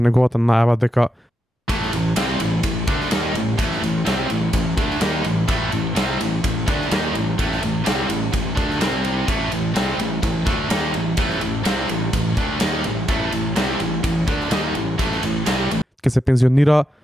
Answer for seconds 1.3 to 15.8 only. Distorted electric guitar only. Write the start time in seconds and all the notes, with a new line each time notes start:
1.68 A2 E3 A3
1.93 A2 E3
2.16 C3 G3 C4
2.41 A2 E3
2.63 A2 E3
2.87 D3 A3 D4
3.11 D#3 A#3 D#4
3.34 A2 E3
3.58 A2 E3 A3
3.82 A2 E3
4.05 C3 G3 C4
4.29 A2 E3
4.54 A2 E3
4.77 D3 A3 D4
5.01 D#3 A#3 D#4
5.24 A2 E3
5.48 A2 E3 A3
5.71 A2 E3
5.95 C3 G3 C4
6.20 A2 E3
6.44 A2 E3
6.66 D3 A3 D4
6.91 D#3 A#3 D#4
7.14 A2 E3
7.38 A2 E3 A3
7.62 A2 E3
7.84 C3 G3 C4
8.09 A2 E3
8.33 A2 E3
8.55 D3 A3 D4
8.80 C3 G3 C4
9.27 A2 E3 A3
9.52 A2 E3
9.74 C3 G3 C4
9.98 A2 E3
10.22 A2 E3
10.45 D3 A3 D4
10.68 D#3 A#3 D#4
10.93 A2 E3
11.17 A2 E3 A3
11.41 A2 E3
11.63 C3 G3 C4
11.89 A2 E3
12.13 A2 E3
12.38 D3 A3 D4
12.60 D#3 A#3 D#4
12.85 A2 E3
13.09 A2 E3 A3
13.33 A2 E3
13.56 C3 G3 C4
13.81 A2 E3
14.04 A2 E3
14.28 D3 A3 D4
14.51 D#3 A#3 D#4
14.76 A2 E3
14.98 A2 E3 A3
15.23 A2 E3
15.46 C3 G3 C4
15.71 A2 E3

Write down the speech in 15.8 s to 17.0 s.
ќе се пензионира.